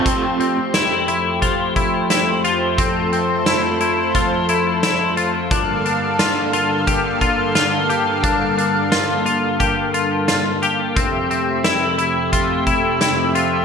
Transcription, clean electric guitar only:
X:1
M:4/4
L:1/8
Q:1/4=88
K:F
V:1 name="Clean electric guitar"
C C E E F E E F | C C E E F E E F | D D F F G F F G | D D F F G F F G |
C C E E F E E F |]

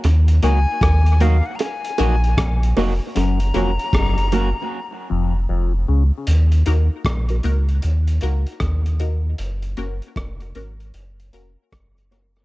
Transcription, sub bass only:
X:1
M:4/4
L:1/16
Q:"Swing 16ths" 1/4=77
K:Ebm
V:1 name="Sub bass" clef=bass
E,,2 D,, z E,,3 z3 B,,,2 B,,,2 F,,, z | G,,,2 F,,, z G,,,3 z3 F,,,2 F,,,2 D,, z | E,,2 E,, z B,,,2 D,,2 E,,2 D,, z E,,4 | G,,,2 G,,, z F,,,2 A,,,2 G,,,2 F,,, z G,,,4 |]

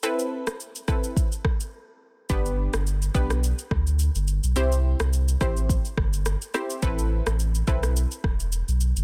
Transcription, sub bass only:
X:1
M:4/4
L:1/16
Q:"Swing 16ths" 1/4=106
K:Am
V:1 name="Sub bass" clef=bass
z16 | G,,,3 G,,,3 B,,,3 z D,,3 G,,,2 B,,, | C,,3 C,,3 A,,,3 z G,,,3 z3 | A,,,3 A,,,3 B,,,3 z E,,,3 B,,,2 G,,, |]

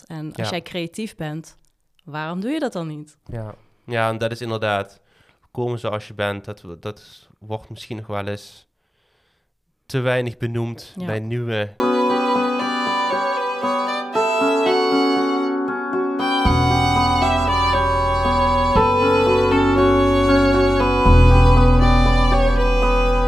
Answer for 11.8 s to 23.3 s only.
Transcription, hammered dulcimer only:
X:1
M:9/8
L:1/8
Q:3/8=78
K:Edor
V:1 name="Hammered dulcimer"
B, G B, G B, G2 B,2 | A C F C F2 C F B, | B, G B, G B, G2 B,2 | A C F C F2 C F B, |
B, G B, G B, G2 B,2 |]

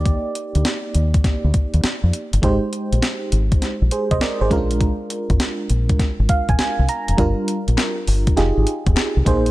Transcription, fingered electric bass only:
X:1
M:4/4
L:1/16
Q:"Swing 16ths" 1/4=101
K:Bbmix
V:1 name="Fingered electric bass" clef=bass
E,, z2 D,, z2 E,,2 z D,, z E,, z F,, z G,,, | A,,, z2 B,,, z2 A,,,2 z B,,, z C,, z A,,, B,,,2- | B,,, z2 A,,, z2 B,,,2 z A,,, z B,,, z C,, z F,,, | G,,, z2 B,,, z2 G,,,2 F,,, A,,, z F,,, z C,, B,,,2 |]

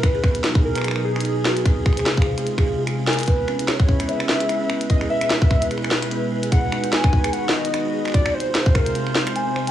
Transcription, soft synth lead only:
X:1
M:4/4
L:1/8
Q:"Swing 16ths" 1/4=148
K:C#dor
V:1 name="Soft synth lead"
B2 z A2 G2 F | _A6 z ^A | B2 c2 e3 z | d e3 z4 |
f2 g2 f d3 | =d =c2 A2 z3 |]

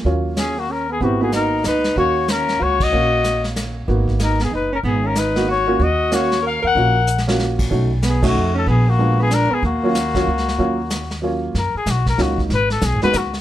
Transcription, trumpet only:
X:1
M:3/4
L:1/8
Q:"Swing" 1/4=188
K:Ebm
V:1 name="Trumpet"
z2 A G B A | G A B2 c2 | d2 B2 d e- | e3 z3 |
z2 B A c B | A B c2 d2 | e2 d2 f g- | g3 z3 |
z2 A ^F2 =A | A G2 A B A | G6- | G4 z2 |
B A G B G z | c =A _A c G z |]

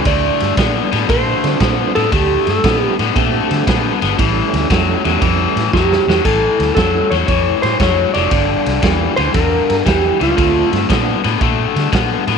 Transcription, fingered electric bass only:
X:1
M:4/4
L:1/8
Q:"Swing" 1/4=116
K:Dm
V:1 name="Fingered electric bass" clef=bass
D,, G,, B,, A,, B,, D, B,, A,, | D,, G,, B,, A,, B,, D, B,, G,,, | A,,, D,, F,, E,, F,, A,, F,, E,, | A,,, D,, F,, E,, F,, A,, F,, F,,, |
G,,, C,, E,, D,, E,, G,, E,, ^C,, | D,, G,, B,, A,, B,, D, B,, A,, |]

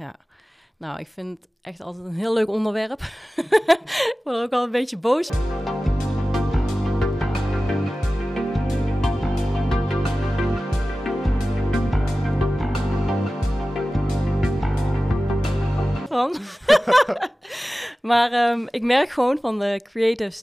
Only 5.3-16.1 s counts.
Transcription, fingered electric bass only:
X:1
M:4/4
L:1/16
Q:"Swing 16ths" 1/4=89
K:Gm
V:1 name="Fingered electric bass" clef=bass
z3 G,,,4 G,,,4 G,,,3 G,, z | z3 G,,,4 G,,,8 z | z3 G,,,4 G,,,4 G,,,3 G,, z | z3 G,,,4 G,,,8 z |]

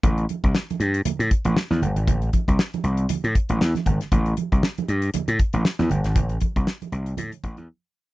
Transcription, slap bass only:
X:1
M:4/4
L:1/16
Q:"Swing 16ths" 1/4=118
K:Clyd
V:1 name="Slap bass" clef=bass
A,,,2 z C,, z2 G,,2 z A,, z A,,, z E,, G,,, ^G,,, | A,,,2 z C,, z2 C,,2 z A,, z A,,, E,, z ^G,,, z | A,,,2 z C,, z2 G,,2 z A,, z A,,, z E,, G,,, ^G,,, | A,,,2 z C,, z2 C,,2 A,, z A,,, E,, z4 |]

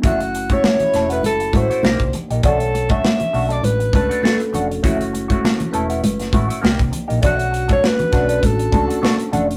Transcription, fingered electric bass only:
X:1
M:4/4
L:1/16
Q:"Swing 16ths" 1/4=100
K:F#phr
V:1 name="Fingered electric bass" clef=bass
F,,,4 z2 E,,,2 F,,,2 A,,, z =C,, C,, z _B,,, | B,,,4 z2 B,,,2 A,,,2 C,, z3 =F,,,2 | F,,,4 z2 E,,,2 F,,,2 A,,, z =C,, C,, z _B,,, | B,,,4 z2 B,,,2 A,,,2 C,, z3 =F,,,2 |]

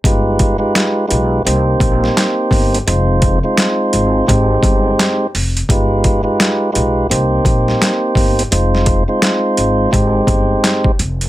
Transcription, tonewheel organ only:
X:1
M:4/4
L:1/16
Q:"Swing 16ths" 1/4=85
K:Cm
V:1 name="Tonewheel organ"
[A,EFG=B]3 [A,EFGB]3 [A,EFGB]2 [_B,CEGc]6- [B,CEGc] z | [A,CEFc]3 [A,CEFc] [A,CEFc]4 [A,CEGc]6 z2 | [A,EFG=B]3 [A,EFGB]3 [A,EFGB]2 [_B,CEGc]6- [B,CEGc] z | [A,CEFc]3 [A,CEFc] [A,CEFc]4 [A,CEGc]6 z2 |]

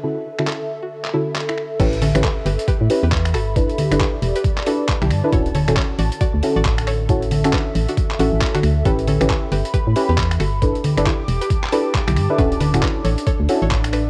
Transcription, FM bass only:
X:1
M:4/4
L:1/16
Q:"Swing 16ths" 1/4=136
K:D
V:1 name="FM bass" clef=bass
z16 | A,,,3 A,,, z2 G,,, z2 A,, z E,,3 G,,,2- | G,,, z2 G,,, z2 E,,, z6 B,,, G,, z | D,,,3 D,,, z2 A,,, z2 D,, z A,,,4- A,,,- |
A,,,3 D,,, z2 A,,, z3 A,,, A,,, z2 D,,2 | A,,,3 A,,, z2 G,,, z2 A,, z E,,3 G,,,2- | G,,, z2 G,,, z2 E,,, z6 B,,, G,, z | D,,,3 D,,, z2 A,,, z2 D,, z A,,,4- A,,, |]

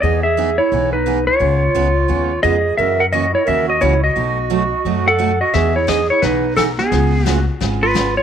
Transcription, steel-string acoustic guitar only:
X:1
M:4/4
L:1/16
Q:"Swing" 1/4=174
K:E
V:1 name="Steel-string acoustic guitar"
[E,B,DG]2 z2 [E,B,DG] z3 [E,B,DG]2 z2 [E,B,DG] z3 | [C,G,B,^EG]2 z2 [C,G,B,EG] z3 [C,G,B,EG]2 z2 [C,G,B,EG] z3 | [C,E,^A,CF]2 z2 [C,E,A,CF] z3 [C,E,A,CF]2 z2 [C,E,A,CF] z3 | [B,,F,A,DF]2 z2 [B,,F,A,DF] z3 [B,,F,A,DF]2 z2 [B,,F,A,DF] z3 |
[E,B,DG]2 z2 [E,B,DG] z3 [E,B,DG]2 z2 [E,B,DG] z3 | [C,G,B,^EG]2 z2 [C,G,B,EG] z3 [C,G,B,EG]2 z2 [C,G,B,EG] z3 |]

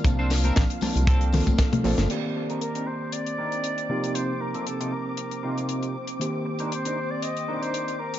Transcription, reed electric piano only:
X:1
M:4/4
L:1/8
Q:"Swing 16ths" 1/4=117
K:Cdor
V:1 name="Reed electric piano"
[F,B,CDa]3 [F,B,CDa]2 [F,B,CDA]2 [F,B,CDA] | [E,B,CGd]6- [E,B,CGd] [C,F,B,CEG]- | [C,F,B,CEG]8 | [E,B,CGc]8 |]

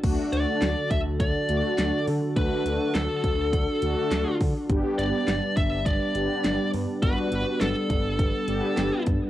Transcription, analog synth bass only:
X:1
M:4/4
L:1/16
Q:1/4=103
K:D
V:1 name="Analog synth bass" clef=bass
D,, z D,, z D,, z D,, D,, D,, z D,, z D,, z D, z | D,, z D,, z D,, z D,, D,, D,, z D,, z D,, z D, z | G,,, z G,,, z G,,, z G,,, G,,, G,,, z G,,, z G,,, z G,, z | G,,, z G,,, z G,,, z G,,, G,,, G,,, z G,,, z G,,, z G,, z |]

